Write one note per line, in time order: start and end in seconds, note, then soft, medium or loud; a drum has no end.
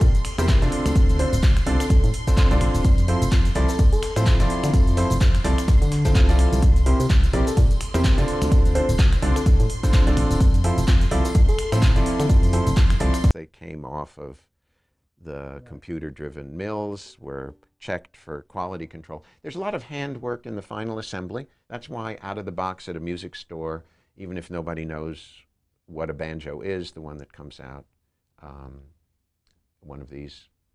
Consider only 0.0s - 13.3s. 0.00 0.11 A#2 loud
0.00 6.61 C6 medium
0.00 kick loud
0.00 closed hi-hat medium
0.00 open hi-hat medium
0.00 tambourine medium
0.00 shaker medium
0.15 closed hi-hat soft
0.15 tambourine soft
0.15 shaker soft
0.25 finger snap medium
0.25 closed hi-hat medium
0.25 open hi-hat loud
0.38 0.53 E2 medium
0.38 0.57 C3 loud
0.38 0.56 C4 medium
0.38 0.57 E4 medium
0.38 0.57 G4 medium
0.38 0.57 A#4 medium
0.38 0.56 C5 loud
0.38 finger snap medium
0.38 closed hi-hat soft
0.38 tambourine medium
0.38 shaker medium
0.48 kick loud
0.48 snare loud
0.48 clap loud
0.48 closed hi-hat medium
0.48 tambourine medium
0.48 shaker medium
0.62 0.69 C3 medium
0.62 1.17 D3 medium
0.62 1.17 C4 medium
0.62 1.17 D4 medium
0.62 1.17 F4 medium
0.62 1.17 A4 medium
0.62 1.17 D5 loud
0.62 snare soft
0.62 closed hi-hat soft
0.62 tambourine soft
0.62 shaker soft
0.72 closed hi-hat medium
0.72 open hi-hat loud
0.86 0.92 D2 loud
0.86 finger snap medium
0.86 snare soft
0.86 closed hi-hat soft
0.86 tambourine medium
0.86 shaker medium
0.95 1.26 D2 loud
0.95 kick loud
0.95 closed hi-hat medium
0.95 tambourine medium
0.95 shaker medium
1.09 closed hi-hat soft
1.09 tambourine soft
1.09 shaker soft
1.19 1.33 D3 medium
1.19 1.33 C4 medium
1.19 1.33 D4 medium
1.19 1.33 F4 medium
1.19 1.33 A4 medium
1.19 1.33 C5 medium
1.19 closed hi-hat medium
1.19 open hi-hat loud
1.33 1.40 D1 loud
1.33 closed hi-hat soft
1.33 tambourine medium
1.33 shaker medium
1.43 1.60 D2 loud
1.43 kick loud
1.43 snare loud
1.43 clap loud
1.43 closed hi-hat medium
1.43 tambourine medium
1.43 shaker medium
1.57 finger snap medium
1.57 closed hi-hat soft
1.57 tambourine soft
1.57 shaker soft
1.66 1.76 C2 loud
1.66 1.80 D3 medium
1.66 1.80 C4 medium
1.66 1.80 D4 medium
1.66 1.80 F4 medium
1.66 1.80 A4 medium
1.66 1.80 D5 loud
1.66 closed hi-hat medium
1.66 open hi-hat medium
1.80 2.14 A4 medium
1.80 finger snap medium
1.80 closed hi-hat soft
1.80 tambourine medium
1.80 shaker medium
1.90 1.99 C2 loud
1.90 kick loud
1.90 closed hi-hat medium
1.90 tambourine medium
1.90 shaker medium
2.04 2.11 A2 loud
2.04 closed hi-hat soft
2.04 tambourine soft
2.04 shaker soft
2.14 closed hi-hat medium
2.14 open hi-hat loud
2.27 2.46 D3 loud
2.27 2.46 C4 medium
2.27 2.46 D4 medium
2.27 2.46 F4 medium
2.27 2.46 A4 medium
2.27 2.46 C5 loud
2.27 kick medium
2.27 snare soft
2.27 closed hi-hat soft
2.27 tambourine medium
2.27 shaker medium
2.37 kick loud
2.37 snare loud
2.37 clap loud
2.37 closed hi-hat medium
2.37 tambourine medium
2.37 shaker medium
2.51 2.58 C2 loud
2.51 2.83 D3 medium
2.51 2.83 C4 medium
2.51 2.83 D4 medium
2.51 2.83 F4 medium
2.51 2.83 A4 medium
2.51 2.83 D5 loud
2.51 closed hi-hat soft
2.51 tambourine soft
2.51 shaker soft
2.61 2.70 A1 medium
2.61 finger snap medium
2.61 closed hi-hat medium
2.61 open hi-hat medium
2.74 2.81 D1 medium
2.74 closed hi-hat soft
2.74 tambourine medium
2.74 shaker medium
2.84 3.15 F2 loud
2.84 kick loud
2.84 closed hi-hat medium
2.84 tambourine medium
2.84 shaker medium
2.98 closed hi-hat soft
2.98 tambourine soft
2.98 shaker soft
3.08 3.22 F3 medium
3.08 3.22 C4 medium
3.08 3.22 E4 medium
3.08 3.22 F4 medium
3.08 3.22 A4 medium
3.08 3.22 C5 medium
3.08 closed hi-hat medium
3.08 open hi-hat loud
3.22 3.29 F1 loud
3.22 closed hi-hat soft
3.22 tambourine medium
3.22 shaker medium
3.32 3.49 F2 loud
3.32 kick loud
3.32 snare loud
3.32 clap loud
3.32 closed hi-hat medium
3.32 tambourine medium
3.32 shaker medium
3.45 closed hi-hat soft
3.45 tambourine soft
3.45 shaker soft
3.55 3.65 C2 loud
3.55 3.69 F3 medium
3.55 3.69 C4 medium
3.55 3.69 E4 medium
3.55 3.69 F4 medium
3.55 3.69 A4 medium
3.55 3.69 D5 loud
3.55 snare soft
3.55 closed hi-hat medium
3.55 open hi-hat medium
3.68 3.80 A4 medium
3.68 snare soft
3.68 closed hi-hat soft
3.68 tambourine medium
3.68 shaker medium
3.79 3.88 C2 loud
3.79 kick loud
3.79 closed hi-hat medium
3.79 open hi-hat medium
3.79 tambourine medium
3.79 shaker medium
3.93 4.40 A4 medium
3.93 closed hi-hat soft
3.93 tambourine soft
3.93 shaker soft
4.03 finger snap medium
4.03 snare loud
4.03 closed hi-hat medium
4.03 open hi-hat loud
4.16 4.31 A2 medium
4.16 4.35 F3 medium
4.16 4.34 C4 medium
4.16 4.35 E4 medium
4.16 4.35 F4 medium
4.16 4.35 A4 medium
4.16 4.35 C5 loud
4.16 finger snap medium
4.16 snare soft
4.16 closed hi-hat soft
4.16 tambourine medium
4.16 shaker medium
4.26 kick loud
4.26 clap loud
4.26 closed hi-hat medium
4.26 tambourine medium
4.26 shaker medium
4.40 4.47 F1 medium
4.40 4.95 F3 medium
4.40 4.95 C4 medium
4.40 4.95 E4 medium
4.40 4.95 F4 medium
4.40 4.95 A4 medium
4.40 4.95 D5 loud
4.40 snare loud
4.40 closed hi-hat medium
4.40 closed hi-hat soft
4.40 tambourine soft
4.40 shaker soft
4.50 snare soft
4.50 open hi-hat medium
4.63 4.71 D3 loud
4.63 finger snap medium
4.63 closed hi-hat medium
4.63 closed hi-hat soft
4.63 tambourine medium
4.63 shaker medium
4.74 5.04 F2 loud
4.74 kick loud
4.74 closed hi-hat medium
4.74 tambourine medium
4.74 shaker medium
4.87 closed hi-hat soft
4.87 tambourine soft
4.87 shaker soft
4.97 5.11 F3 medium
4.97 5.11 C4 medium
4.97 5.11 E4 medium
4.97 5.11 F4 medium
4.97 5.11 A4 medium
4.97 5.11 C5 medium
4.97 snare loud
4.97 closed hi-hat medium
4.97 open hi-hat loud
5.10 5.18 F1 loud
5.10 closed hi-hat soft
5.10 tambourine medium
5.10 shaker medium
5.21 5.38 F2 loud
5.21 kick loud
5.21 snare soft
5.21 clap loud
5.21 closed hi-hat medium
5.21 tambourine medium
5.21 shaker medium
5.35 finger snap medium
5.35 snare soft
5.35 closed hi-hat soft
5.35 tambourine soft
5.35 shaker soft
5.44 5.54 C2 loud
5.44 5.58 F3 medium
5.44 5.58 C4 medium
5.44 5.58 E4 medium
5.44 5.58 F4 medium
5.44 5.58 A4 medium
5.44 5.59 A4 medium
5.44 5.58 D5 loud
5.44 snare loud
5.44 closed hi-hat medium
5.44 open hi-hat medium
5.58 finger snap medium
5.58 closed hi-hat soft
5.58 tambourine medium
5.58 shaker medium
5.68 5.77 C2 loud
5.68 kick loud
5.68 snare loud
5.68 closed hi-hat medium
5.68 tambourine medium
5.68 shaker medium
5.82 6.17 D3 loud
5.82 closed hi-hat soft
5.82 tambourine soft
5.82 shaker soft
5.92 snare loud
5.92 closed hi-hat medium
5.92 open hi-hat loud
6.05 6.23 F3 medium
6.05 6.23 C4 medium
6.05 6.23 E4 medium
6.05 6.23 F4 medium
6.05 6.23 A4 medium
6.05 6.68 A4 medium
6.05 6.23 C5 loud
6.05 kick medium
6.05 snare loud
6.05 closed hi-hat soft
6.05 closed hi-hat medium
6.05 tambourine medium
6.05 shaker medium
6.14 6.46 C2 loud
6.14 kick loud
6.14 snare loud
6.14 clap loud
6.14 closed hi-hat medium
6.14 tambourine medium
6.14 shaker medium
6.29 6.61 F3 medium
6.29 6.61 C4 medium
6.29 6.61 E4 medium
6.29 6.61 F4 medium
6.29 6.61 A4 medium
6.29 6.61 D5 loud
6.29 snare loud
6.29 closed hi-hat soft
6.29 closed hi-hat medium
6.29 tambourine soft
6.29 shaker soft
6.39 finger snap medium
6.39 closed hi-hat medium
6.39 open hi-hat medium
6.53 6.59 C2 loud
6.53 closed hi-hat soft
6.53 tambourine medium
6.53 shaker medium
6.62 6.93 C2 loud
6.62 13.31 C6 medium
6.62 kick loud
6.62 closed hi-hat medium
6.62 tambourine medium
6.62 shaker medium
6.76 closed hi-hat soft
6.76 tambourine soft
6.76 shaker soft
6.86 7.00 C3 medium
6.86 7.00 C4 medium
6.86 7.00 E4 medium
6.86 7.00 G4 medium
6.86 7.00 A#4 medium
6.86 7.00 C5 medium
6.86 closed hi-hat medium
6.86 open hi-hat loud
7.00 7.07 C3 loud
7.00 closed hi-hat soft
7.00 tambourine medium
7.00 shaker medium
7.10 7.27 C2 loud
7.10 kick loud
7.10 snare loud
7.10 clap loud
7.10 closed hi-hat medium
7.10 tambourine medium
7.10 shaker medium
7.24 closed hi-hat soft
7.24 tambourine soft
7.24 shaker soft
7.33 7.43 A#1 loud
7.33 7.47 C3 medium
7.33 7.47 C4 medium
7.33 7.47 E4 medium
7.33 7.47 G4 medium
7.33 7.47 A#4 medium
7.33 7.47 D5 loud
7.33 snare soft
7.33 closed hi-hat medium
7.33 open hi-hat medium
7.47 7.58 A4 medium
7.47 snare soft
7.47 closed hi-hat soft
7.47 tambourine medium
7.47 shaker medium
7.57 7.66 A#2 loud
7.57 kick loud
7.57 closed hi-hat medium
7.57 open hi-hat medium
7.57 tambourine medium
7.57 shaker medium
7.70 closed hi-hat soft
7.70 tambourine soft
7.70 shaker soft
7.81 finger snap medium
7.81 closed hi-hat medium
7.81 open hi-hat loud
7.94 8.09 E2 medium
7.94 8.12 C3 medium
7.94 8.12 C4 medium
7.94 8.12 E4 medium
7.94 8.12 G4 medium
7.94 8.12 A#4 medium
7.94 8.12 C5 loud
7.94 finger snap medium
7.94 closed hi-hat soft
7.94 tambourine medium
7.94 shaker medium
8.04 kick loud
8.04 snare loud
8.04 clap loud
8.04 closed hi-hat medium
8.04 tambourine medium
8.04 shaker medium
8.18 8.25 C3 medium
8.18 8.73 D3 medium
8.18 8.73 C4 medium
8.18 8.73 D4 medium
8.18 8.73 F4 medium
8.18 8.73 A4 medium
8.18 8.73 D5 loud
8.18 snare soft
8.18 closed hi-hat soft
8.18 tambourine soft
8.18 shaker soft
8.28 closed hi-hat medium
8.28 open hi-hat medium
8.41 8.48 D2 loud
8.41 finger snap medium
8.41 snare soft
8.41 closed hi-hat soft
8.41 tambourine medium
8.41 shaker medium
8.52 8.82 D2 loud
8.52 kick loud
8.52 closed hi-hat medium
8.52 tambourine medium
8.52 shaker medium
8.65 closed hi-hat soft
8.65 tambourine soft
8.65 shaker soft
8.75 8.89 D3 medium
8.75 8.89 C4 medium
8.75 8.89 D4 medium
8.75 8.89 F4 medium
8.75 8.89 A4 medium
8.75 8.89 C5 medium
8.75 closed hi-hat medium
8.75 open hi-hat loud
8.89 8.96 D1 loud
8.89 closed hi-hat soft
8.89 tambourine medium
8.89 shaker medium
8.99 9.16 D2 loud
8.99 kick loud
8.99 snare loud
8.99 clap loud
8.99 closed hi-hat loud
8.99 closed hi-hat medium
8.99 shaker medium
9.13 finger snap medium
9.13 closed hi-hat soft
9.13 tambourine soft
9.13 shaker soft
9.22 9.32 C2 loud
9.22 9.36 D3 medium
9.22 9.36 C4 medium
9.22 9.36 D4 medium
9.22 9.36 F4 medium
9.22 9.36 A4 medium
9.22 9.36 D5 loud
9.22 closed hi-hat medium
9.22 open hi-hat medium
9.36 9.70 A4 medium
9.36 finger snap medium
9.36 closed hi-hat soft
9.36 tambourine medium
9.36 shaker medium
9.46 9.55 C2 loud
9.46 kick loud
9.46 closed hi-hat medium
9.46 tambourine medium
9.46 shaker medium
9.60 9.67 A2 loud
9.60 closed hi-hat soft
9.60 tambourine soft
9.60 shaker soft
9.70 closed hi-hat medium
9.70 open hi-hat loud
9.83 10.01 D3 medium
9.83 10.01 C4 medium
9.83 10.01 D4 medium
9.83 10.01 F4 medium
9.83 10.01 A4 medium
9.83 10.01 C5 loud
9.83 kick medium
9.83 snare soft
9.83 closed hi-hat soft
9.83 tambourine medium
9.83 shaker medium
9.93 kick loud
9.93 snare loud
9.93 clap loud
9.93 closed hi-hat medium
9.93 tambourine medium
9.93 shaker medium
10.07 10.14 C2 loud
10.07 10.39 D3 medium
10.07 10.39 C4 medium
10.07 10.39 D4 medium
10.07 10.39 F4 medium
10.07 10.39 A4 medium
10.07 10.39 D5 loud
10.07 closed hi-hat soft
10.07 tambourine soft
10.07 shaker soft
10.17 10.26 A1 loud
10.17 finger snap medium
10.17 closed hi-hat medium
10.17 open hi-hat medium
10.31 10.37 D1 medium
10.31 closed hi-hat soft
10.31 tambourine medium
10.31 shaker medium
10.41 10.71 F2 loud
10.41 kick loud
10.41 closed hi-hat medium
10.41 tambourine medium
10.41 shaker medium
10.54 closed hi-hat soft
10.54 tambourine soft
10.54 shaker soft
10.64 10.78 F3 medium
10.64 10.78 C4 medium
10.64 10.78 E4 medium
10.64 10.78 F4 medium
10.64 10.78 A4 medium
10.64 10.78 C5 medium
10.64 closed hi-hat medium
10.64 open hi-hat loud
10.78 10.85 F1 loud
10.78 closed hi-hat soft
10.78 tambourine medium
10.78 shaker medium
10.87 11.05 F2 loud
10.87 kick loud
10.87 snare loud
10.87 clap loud
10.87 closed hi-hat medium
10.87 tambourine medium
10.87 shaker medium
11.01 closed hi-hat soft
11.01 tambourine soft
11.01 shaker soft
11.11 11.21 C2 loud
11.11 11.25 F3 medium
11.11 11.25 C4 medium
11.11 11.25 E4 medium
11.11 11.25 F4 medium
11.11 11.25 A4 medium
11.11 11.25 D5 loud
11.11 snare soft
11.11 closed hi-hat medium
11.11 open hi-hat loud
11.25 11.35 A4 medium
11.25 snare soft
11.25 closed hi-hat soft
11.25 tambourine medium
11.25 shaker medium
11.35 11.44 C2 loud
11.35 kick loud
11.35 closed hi-hat medium
11.35 open hi-hat medium
11.35 shaker medium
11.49 11.96 A4 medium
11.49 closed hi-hat soft
11.49 tambourine soft
11.49 shaker soft
11.59 finger snap medium
11.59 closed hi-hat medium
11.59 open hi-hat loud
11.72 11.87 A2 medium
11.72 11.90 F3 loud
11.72 11.90 C4 medium
11.72 11.90 E4 medium
11.72 11.90 F4 medium
11.72 11.90 A4 medium
11.72 11.90 C5 loud
11.72 finger snap medium
11.72 closed hi-hat soft
11.72 tambourine medium
11.72 shaker medium
11.82 kick loud
11.82 snare loud
11.82 clap loud
11.82 closed hi-hat medium
11.82 shaker medium
11.96 12.03 F1 medium
11.96 12.51 F3 medium
11.96 12.51 C4 medium
11.96 12.51 E4 medium
11.96 12.51 F4 medium
11.96 12.51 A4 medium
11.96 12.51 D5 loud
11.96 snare soft
11.96 closed hi-hat soft
11.96 tambourine soft
11.96 shaker soft
12.06 closed hi-hat medium
12.06 open hi-hat loud
12.20 12.26 D3 loud
12.20 finger snap medium
12.20 snare soft
12.20 closed hi-hat soft
12.20 tambourine medium
12.20 shaker medium
12.29 12.60 F2 loud
12.29 kick loud
12.29 closed hi-hat medium
12.29 tambourine medium
12.29 shaker medium
12.43 closed hi-hat soft
12.43 tambourine soft
12.43 shaker soft
12.53 12.67 F3 medium
12.53 12.67 C4 medium
12.53 12.67 E4 medium
12.53 12.67 F4 medium
12.53 12.67 A4 medium
12.53 12.67 C5 medium
12.53 closed hi-hat medium
12.53 open hi-hat loud
12.67 12.74 F1 loud
12.67 closed hi-hat soft
12.67 tambourine medium
12.67 shaker medium
12.76 12.94 F2 loud
12.76 kick loud
12.76 snare loud
12.76 clap loud
12.76 closed hi-hat medium
12.76 tambourine medium
12.76 shaker medium
12.90 finger snap medium
12.90 closed hi-hat soft
12.90 tambourine soft
12.90 shaker soft
13.00 13.10 C2 loud
13.00 13.14 F3 loud
13.00 13.14 C4 medium
13.00 13.14 E4 medium
13.00 13.14 F4 medium
13.00 13.14 A4 medium
13.00 13.14 D5 loud
13.00 closed hi-hat medium
13.00 open hi-hat medium
13.14 finger snap medium
13.14 closed hi-hat soft
13.14 tambourine medium
13.14 shaker medium
13.24 13.31 C2 loud
13.24 kick loud
13.24 snare medium
13.24 closed hi-hat medium
13.24 tambourine medium
13.24 shaker medium